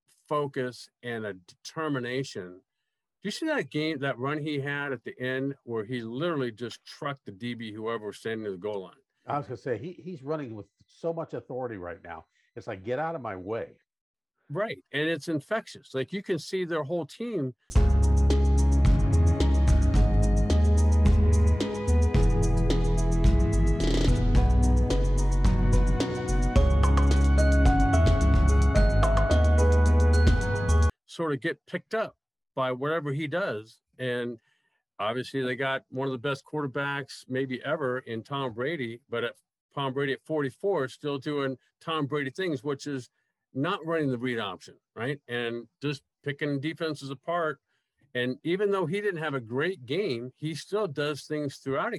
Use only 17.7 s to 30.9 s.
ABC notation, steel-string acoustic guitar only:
X:1
M:4/4
L:1/8
Q:1/4=109
K:C#m
V:1 name="Steel-string acoustic guitar"
[C,G] D G D G, G D C | [G,,G] D G D G, G D B, | [E,G] E G E G, G E B, | [B,,B] D B D F, B D B, |
[C,G] D C G C G2 G | [G,,G] D B, G B, G D G |]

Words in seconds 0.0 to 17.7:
focus and a determination. Do you see that game, that run he had at the end where he literally just trucked the DB, whoever was standing at the goal line? I was to say, he, he's running with so much authority right now. It's like, get out of my way. Right. And it's infectious. Like you can see their whole team